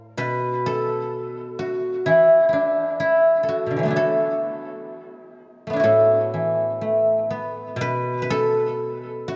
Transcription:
Already playing: A2 A4 B4
0.17 B2 B4
0.66 A4
1.59 F#4
2.06 E3 E4
2.49 E4
2.53 D4
3.00 E4
3.43 A4
3.49 F#4
3.66 B2
3.71 D3
3.76 E3 F#3
3.83 A3 B3
3.88 D4 E4
3.96 F#4 A4
5.67 A3 B3
5.73 D4 E4
5.80 A2 F#4
5.84 A4
6.34 E3
6.81 A3
7.30 B3
7.76 B2
7.81 B4
8.22 B4
8.30 A4
9.28 F#4

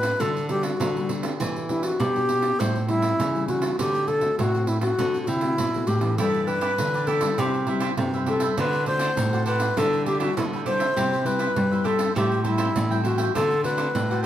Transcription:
Already playing: A2 A3 D4 F#4 B4
0.03 pandeiro
0.20 D3 G3 B3 F#4 A4, pandeiro
0.36 pandeiro
0.49 G3 B3 F#4 G4, pandeiro
0.63 F#4, pandeiro
0.80 D3, pandeiro
0.96 G3 B3 F#4, pandeiro
1.09 pandeiro
1.23 B3 D4 G4, pandeiro
1.40 E3, pandeiro
1.56 pandeiro
1.69 B3 D4 E4 G4, pandeiro
1.83 F#4, pandeiro
2.00 B2 G4, pandeiro
2.16 B3 D4 G4, pandeiro
2.29 pandeiro
2.42 pandeiro
2.60 A2 G3 C4 E4 C5, pandeiro
2.76 pandeiro
2.88 G3 C4 E4, pandeiro
3.02 pandeiro
3.19 C#3 E3, pandeiro
3.35 G3 C4 E4, pandeiro
3.48 F#4, pandeiro
3.62 pandeiro
3.79 D3 A3 C4 F#4 G4, pandeiro
3.95 pandeiro
4.08 A4, pandeiro
4.21 A3 C4 F#4, pandeiro
4.39 A2 F#4, pandeiro
4.54 A3 C4 F#4, pandeiro
4.67 E4, pandeiro
4.81 A3 C4 F#4, pandeiro
4.99 D3 A3 C4 F#4, pandeiro
5.14 pandeiro
5.23 F#4, pandeiro
5.28 C3 E4
5.41 A3 C4 F#4, pandeiro
5.58 A2 B2, pandeiro
5.74 A3 C4 F#4, pandeiro
5.87 A2 G4, pandeiro
6.01 E3 B3 D4, pandeiro
6.18 G2 E4 G4 A4 B4 D5, pandeiro
6.34 pandeiro
6.47 E4 G4 B4 D5, pandeiro
6.61 E4 G4 B4 D5, pandeiro
6.78 D3 E3 B3 D4, pandeiro
6.94 G4 B4 D5, pandeiro
7.07 E3 B3 D4 E4 G4 A4 B4 D5, pandeiro
7.21 G3 B3 E4 G4 B4 D5, pandeiro
7.38 C3 G4 B4 C5 E5, pandeiro
7.54 pandeiro
7.67 G3 B3 E4 G4 B4 C5 E5, pandeiro
7.80 G4 B4 C5 E5, pandeiro
7.97 G2 C3 G3 B3 E4, pandeiro
8.13 B4 C5 E5, pandeiro
8.26 G3 B3 E4 G4 A4 B4 C5 E5, pandeiro
8.40 B4 C5 E5, pandeiro
8.57 D3 A3 C4 D4 F#4 B4 C5 D5 F#5, pandeiro
8.73 pandeiro
8.86 A3 C4 D4 F#4 C5 D5 F#5, pandeiro
8.99 D4 C5 D5 F#5, pandeiro
9.17 A2, pandeiro
9.33 A3 C4 F#4 C5 D5 F#5, pandeiro
9.46 D4 B4 C5 D5 F#5, pandeiro
9.60 C5 D5 F#5, pandeiro
9.77 D3 G3 B3 D4 E4 G4 A4 B4 E5, pandeiro
9.93 pandeiro
10.06 D4 G4 B4 E5, pandeiro
10.19 G3 B3 D4 E4 F#4 G4 B4 E5, pandeiro
10.37 D3 E4, pandeiro
10.53 G4 B4 E5, pandeiro
10.65 G3 B3 D4 E4 G4 B4 C5 E5, pandeiro
10.80 G4 B4 E5, pandeiro
10.96 C3 G3 B3 E4 G4 B4 C5 E5, pandeiro
11.13 pandeiro
11.25 G3 B3 E4 G4 B4 C5 E5, pandeiro
11.39 G4 B4 C5 E5, pandeiro
11.56 G2 G3, pandeiro
11.71 G3 B3 E4 B4 C5 E5, pandeiro
11.84 G4 A4 B4 C5 E5, pandeiro
11.98 B4 C5 E5, pandeiro
12.15 A2 G3 C4 E4 G4 A4 C5 E5 G5, pandeiro
12.32 pandeiro
12.44 G3 C4 E4 A4 C5 E5 G5, pandeiro
12.57 A4 C5 E5 G5, pandeiro
12.75 A2 E3, pandeiro
12.91 G3 C4 E4 C5 E5 G5, pandeiro
13.03 F#4 A4 C5 E5 G5, pandeiro
13.18 C5 E5 G5, pandeiro
13.35 D3 A3 C4 D4 F#4 A4 C5 D5 F#5, pandeiro
13.51 pandeiro
13.63 A3 C4 D4 F#4 B4 C5 D5 F#5, pandeiro
13.77 D4 C5 D5 F#5, pandeiro
13.95 A2, pandeiro
14.10 A3 C4 F#4 C5 D5 F#5, pandeiro

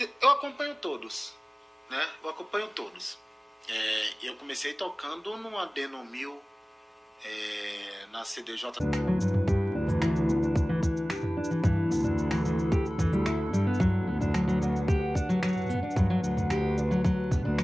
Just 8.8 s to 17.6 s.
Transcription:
Already playing: D4 E4 B4
8.80 D2 D4, cabasa
8.93 finger snap, cabasa
9.07 F#3
9.21 G2 F#3, cabasa
9.28 cabasa
9.34 mid tom
9.48 G2 G4, kick, cabasa
9.75 D2 D4
9.88 E3, mid tom, cabasa
10.02 E3, finger snap, cabasa
10.16 cabasa
10.29 B3, cabasa
10.43 D4, cabasa
10.56 kick, cabasa
10.69 E3
10.83 E3, kick, cabasa
10.97 cabasa
11.10 G4, finger snap, cabasa
11.13 cabasa
11.15 cabasa
11.23 mid tom
11.37 D4
11.44 cabasa
11.51 E3, cabasa
11.63 G2 E3 A4, kick, cabasa
11.90 D2 B3, cabasa
11.94 cabasa
12.03 D4, mid tom, cabasa
12.05 cabasa
12.18 cabasa
12.31 E3, finger snap, cabasa
12.34 cabasa
12.37 cabasa
12.39 cabasa
12.41 cabasa
12.43 cabasa
12.45 E3, cabasa
12.59 cabasa
12.72 G4, kick, cabasa
12.86 cabasa
12.98 E3, kick, mid tom, cabasa
13.12 D2 G3, cabasa
13.26 E4, finger snap, cabasa
13.53 G2 G3, cabasa
13.67 B3
13.74 cabasa
13.80 G2 F#3 B4 F#5, kick, cabasa
14.06 D2 B3
14.21 D4, mid tom, cabasa
14.34 F#3, finger snap, cabasa
14.48 F#3, cabasa
14.61 F#3, cabasa
14.76 cabasa
14.88 G4, kick, cabasa
15.15 D4, kick, cabasa
15.29 F#3, cabasa
15.42 F#3, finger snap, cabasa
15.48 cabasa
15.53 mid tom, cabasa
15.57 cabasa
15.61 mid tom, cabasa
15.66 B3, cabasa
15.70 mid tom, cabasa
15.83 D4
15.91 cabasa
15.96 G2 F#3, kick, cabasa
16.10 F#3
16.23 D2 F#3, cabasa
16.37 mid tom, cabasa
16.50 G4, finger snap, cabasa
16.78 D4, cabasa
16.91 F#3, cabasa
17.04 F#3, kick, cabasa
17.31 B3, kick, mid tom, cabasa
17.34 mid tom
17.36 mid tom
17.38 mid tom
17.40 mid tom
17.42 D2 D4, mid tom
17.58 F#3, finger snap, cabasa

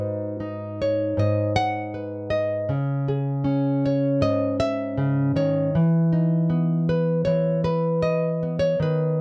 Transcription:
Already playing: G#2 D#4 F#4 B4 D#5
0.40 D#4
0.82 C#5
1.17 G#2 D#5
1.56 F#5
1.94 B4
2.30 D#5
2.69 C#3
3.08 G#4
3.44 C#4
3.86 C#5
4.21 G#2 D#5
4.60 E5
4.97 C#3
5.36 D#3 C#5
5.75 E3
6.13 D#4
6.50 B3
6.89 B4
7.25 E3 C#5
7.64 B4
8.02 D#5
8.43 B3
8.59 C#5
8.80 D#3 B4

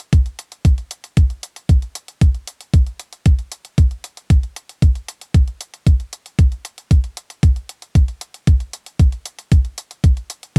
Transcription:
0.00 closed hi-hat
0.13 kick, closed hi-hat
0.26 closed hi-hat
0.39 closed hi-hat
0.52 closed hi-hat
0.65 kick, closed hi-hat
0.78 closed hi-hat
0.91 closed hi-hat
1.04 closed hi-hat
1.17 kick, closed hi-hat
1.30 closed hi-hat
1.43 closed hi-hat
1.56 closed hi-hat
1.69 kick, closed hi-hat
1.82 closed hi-hat
1.95 closed hi-hat
2.08 closed hi-hat
2.21 kick, closed hi-hat
2.35 closed hi-hat
2.47 closed hi-hat
2.61 closed hi-hat
2.74 kick, closed hi-hat
2.87 closed hi-hat
3.00 closed hi-hat
3.13 closed hi-hat
3.26 kick, closed hi-hat
3.39 closed hi-hat
3.52 closed hi-hat
3.65 closed hi-hat
3.78 kick, closed hi-hat
3.91 closed hi-hat
4.04 closed hi-hat
4.17 closed hi-hat
4.30 kick, closed hi-hat
4.43 closed hi-hat
4.56 closed hi-hat
4.69 closed hi-hat
4.82 kick, closed hi-hat
4.95 closed hi-hat
5.08 closed hi-hat
5.21 closed hi-hat
5.34 kick, closed hi-hat
5.48 closed hi-hat
5.61 closed hi-hat
5.74 closed hi-hat
5.87 kick, closed hi-hat
6.00 closed hi-hat
6.13 closed hi-hat
6.26 closed hi-hat
6.39 kick, closed hi-hat
6.52 closed hi-hat
6.65 closed hi-hat
6.78 closed hi-hat
6.91 kick, closed hi-hat
7.04 closed hi-hat
7.17 closed hi-hat
7.30 closed hi-hat
7.43 kick, closed hi-hat
7.56 closed hi-hat
7.69 closed hi-hat
7.82 closed hi-hat
7.95 kick, closed hi-hat
8.08 closed hi-hat
8.21 closed hi-hat
8.34 closed hi-hat
8.47 kick, closed hi-hat
8.60 closed hi-hat
8.73 closed hi-hat
8.86 closed hi-hat
8.99 kick, closed hi-hat
9.12 closed hi-hat
9.26 closed hi-hat
9.39 closed hi-hat
9.52 kick, closed hi-hat
9.65 closed hi-hat
9.78 closed hi-hat
9.91 closed hi-hat
10.04 kick, closed hi-hat
10.17 closed hi-hat
10.30 closed hi-hat
10.43 closed hi-hat

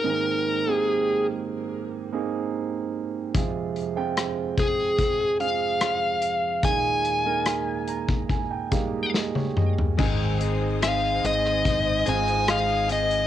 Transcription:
Already playing: A#4
0.04 G#2 D#3 A#3 C4 D#4 G#4
0.67 A#3 C4 D#4 G4
0.72 G#4
2.12 A#3 C4 D#4 G#4
3.34 F2 C3 G#3 C4 F4 G#4, kick, closed hi-hat
3.76 closed hi-hat
3.96 G#3 C4 F4 G5
4.17 cross-stick, closed hi-hat
4.58 G#4, kick, closed hi-hat
4.99 kick, closed hi-hat
5.39 G#3 C4 F4 G#4 F5, closed hi-hat
5.81 cross-stick, closed hi-hat
6.22 closed hi-hat
6.63 D#2 A#2 G#3 A#3 D#4 G#4 G#5, kick, closed hi-hat
7.05 closed hi-hat
7.25 G#3 A#3 D#4 A#4
7.46 cross-stick, closed hi-hat
7.87 A#5, closed hi-hat
8.08 kick, cross-stick
8.29 G#5, kick, closed hi-hat
8.51 G5
8.71 G3 G#3 A#3 D#4 F5, kick, closed hi-hat
9.14 D#5, snare
9.35 C#5, high tom
9.57 D#5, mid tom
9.78 floor tom
9.98 G#1 G#2 D#3 G#3 C4 D#4 G#4 C5 D#5 G#5 D#6, kick, crash
10.39 G#3 C4 D#4 G#4, closed hi-hat
10.81 G#3 C4 D#4 G#4 F5, cross-stick, closed hi-hat
11.24 G#1 D#5, closed hi-hat
11.46 cross-stick
11.65 kick, closed hi-hat
12.06 G#1 G#3 C4 D#4 F4 G#4 G#5, closed hi-hat
12.28 closed hi-hat
12.47 G#3 C4 D#4 G#4 F5, cross-stick, closed hi-hat
12.88 G#3 C4 D#4 G#4, closed hi-hat
12.92 D#5
13.11 closed hi-hat

